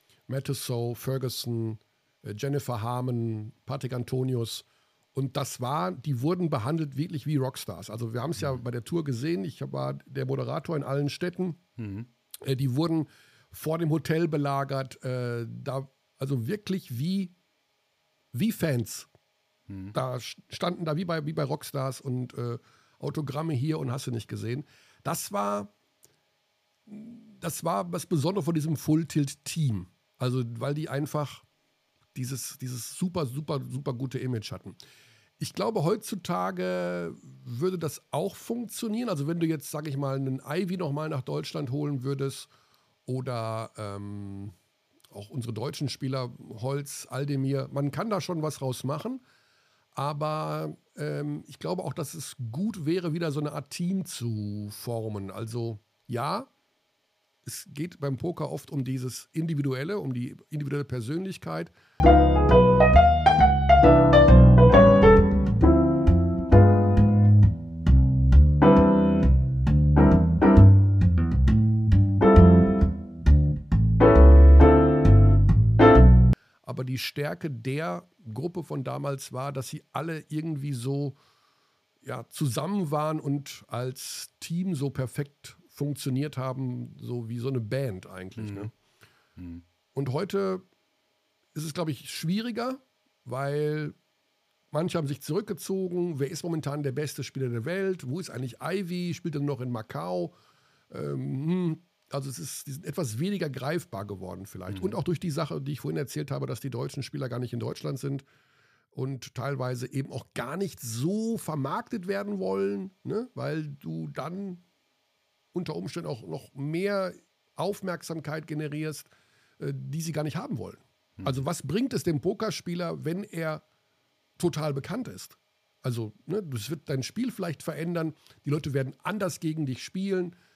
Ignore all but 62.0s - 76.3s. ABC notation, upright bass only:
X:1
M:4/4
L:1/8
Q:"Swing" 1/4=134
K:C
V:1 name="Upright bass" clef=bass
_D,,2 _C,,2 _E,,2 D,,2 | C,,2 B,,,2 (3A,,, G,,, E,,, (3E,, ^C,, A,,, | D,,2 F,, z G,,2 _A,,2 | E,,2 C,,2 D,,2 E,,2 |
C,,2 D,,2 E,, z G,,2 | (3F,, E,, C,, A,,2 G,, z F,, z | E,,2 D,, z A,,,2 ^C,,2 | D,,2 G,,,2 A,,,2 B,,,2 |]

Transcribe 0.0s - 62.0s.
Mattisau, Ferguson, äh, Jennifer Harmon, Patrick Antonius– und das war, die wurden behandelt wirklich wie Rockstars. Also wir haben es ja mhm. bei der Tour gesehen. Ich war der Moderator in allen Städten. Mhm. Äh, die wurden vor dem Hotel belagert. Äh, da, also wirklich wie, wie Fans. Mhm. Da standen da wie bei, wie bei Rockstars und äh, Autogramme hier und hast du nicht gesehen. Das war, das war was Besonderes von diesem Full-Tilt-Team. Also, weil die einfach dieses, dieses super, super, super gute Image hatten. Ich glaube, heutzutage würde das auch funktionieren. Also wenn du jetzt, sage ich mal, einen Ivy nochmal nach Deutschland holen würdest oder ähm, auch unsere deutschen Spieler, Holz, Aldemir, man kann da schon was raus machen. Aber ähm, ich glaube auch, dass es gut wäre, wieder so eine Art Team zu formen. Also ja, es geht beim Poker oft um dieses Individuelle, um die individuelle Persönlichkeit.